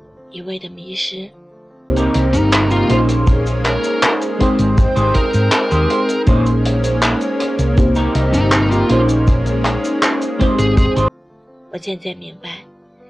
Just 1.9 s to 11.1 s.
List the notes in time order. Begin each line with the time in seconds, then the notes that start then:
Already playing: C2 C3 G3 A#3 C4 D#4 G4 C5
1.96 C4 D#4 G4 A#4, closed hi-hat, cabasa
2.14 C2, closed hi-hat
2.33 G1 D#4, closed hi-hat, cabasa
2.52 muted clean electric guitar stroke, clap, closed hi-hat, cabasa
2.71 C4 D#4 F4 G4 A#4, closed hi-hat, cabasa
2.89 A#1 G#3 A#3 C#4 D#4 G#4 C5, closed hi-hat
3.09 closed hi-hat, cabasa
3.27 kick, closed hi-hat, cabasa
3.46 closed hi-hat, cabasa
3.65 A#4, clap, closed hi-hat
3.84 closed hi-hat, cabasa
4.03 clap, closed hi-hat, cabasa
4.22 closed hi-hat, cabasa
4.39 G#3 C4 D#4 G4 G#4 C5 G5, kick, closed hi-hat
4.59 G#1, closed hi-hat, cabasa
4.78 kick, closed hi-hat, cabasa
4.96 G#1 D#4 G4 G#4 C5, closed hi-hat, cabasa
5.15 A#4, kick, closed hi-hat
5.33 G#2, closed hi-hat, cabasa
5.52 muted clean electric guitar stroke, clap, closed hi-hat, cabasa
5.71 D#2 D#4 G4 G#4 C5, closed hi-hat, cabasa
5.90 closed hi-hat
6.09 closed hi-hat, cabasa
6.26 A#1 A#3 C#4 D#4 G#4 C5, kick, closed hi-hat, cabasa
6.46 closed hi-hat, cabasa
6.65 muted clean electric guitar stroke, closed hi-hat
6.84 closed hi-hat, cabasa
7.02 clap, closed hi-hat, cabasa
7.21 closed hi-hat, cabasa
7.40 muted clean electric guitar stroke, closed hi-hat
7.59 C2, muted clean electric guitar stroke, closed hi-hat, cabasa
7.76 C3 G3 A#3 C4 D#4 G4 C5, muted clean electric guitar stroke, kick, closed hi-hat, cabasa
7.95 C4 D#4 G4 A#4, closed hi-hat, cabasa
8.15 C2, closed hi-hat
8.34 G1 D#4, closed hi-hat, cabasa
8.52 muted clean electric guitar stroke, clap, closed hi-hat, cabasa
8.71 C4 D#4 F4 G4 A#4, closed hi-hat, cabasa
8.89 A#1 G#3 A#3 C#4 D#4 G#4 C5, closed hi-hat
9.09 closed hi-hat, cabasa
9.27 kick, closed hi-hat, cabasa
9.46 closed hi-hat, cabasa
9.65 muted clean electric guitar stroke, clap, closed hi-hat
9.84 closed hi-hat, cabasa
10.03 clap, closed hi-hat, cabasa
10.22 closed hi-hat, cabasa
10.39 G#3 C4 D#4 G4 G#4 C5, kick, closed hi-hat
10.58 G#1 G#4, closed hi-hat, cabasa
10.77 G#4, kick, closed hi-hat, cabasa
10.96 G#1 D#4 G4 G#4 C5, closed hi-hat, cabasa